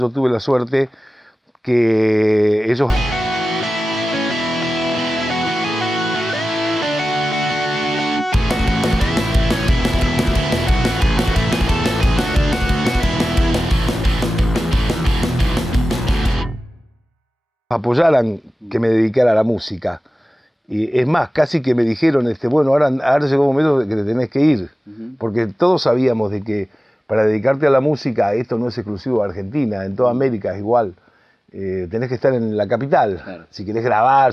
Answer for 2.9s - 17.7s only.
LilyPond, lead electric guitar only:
\new Staff \with { instrumentName = "Lead electric guitar" } { \time 4/4 \key a \major \tempo 4 = 178 <gis' gis''>8 <fis' fis''>4. <e' e''>4. <cis' cis''>8 | <e' e''>4 <e' e''>2 <fis' fis''>4 | <gis' gis''>8 <fis' fis''>4. <e' e''>4. <d' d''>8 | <fis' fis''>4 <fis' fis''>2 <fis' fis''>4 |
<gis' gis''>8 <fis' fis''>4. <e' e''>4. <cis' cis''>8 | <e' e''>4 <e' e''>2 <fis' fis''>4 | <gis' gis''>8 <fis' fis''>8 <e' e''>8 <gis' gis''>8 <a' a''>8 <a' a''>8 <gis' gis''>8 <fis' fis''>8 | <d' d''>8 <fis' fis''>4 <fis' fis''>8 <e' e''>4. r8 |
r1 | r1 | r1 | }